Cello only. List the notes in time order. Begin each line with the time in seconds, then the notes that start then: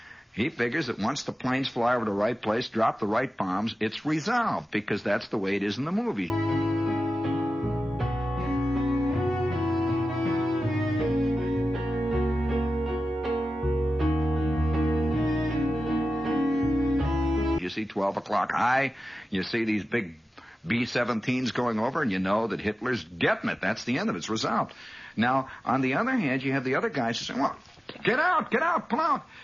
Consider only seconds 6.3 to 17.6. Already playing: E4
8.40 C#4
9.16 F#4
9.52 E4
10.08 E4
10.63 D#4
11.02 C#4
11.40 C#4
11.76 A#3
14.39 A#3
15.16 D#4
15.53 C#4
15.73 A#3
16.11 A#3
16.30 C#4
17.04 E4